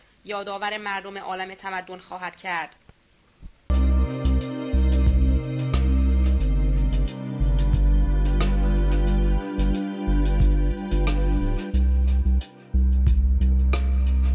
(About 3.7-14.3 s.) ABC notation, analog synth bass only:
X:1
M:4/4
L:1/16
Q:"Swing 16ths" 1/4=90
K:Cm
V:1 name="Analog synth bass" clef=bass
C,,2 z C,, z2 C,,4 z2 C,,4 | G,,,3 G,,, z2 G,,,4 G,,,6- | G,,,2 z G,,, z2 G,,,4 z G,,,3 D,,, z | C,,3 C,, z2 C,,4 C,,6 |]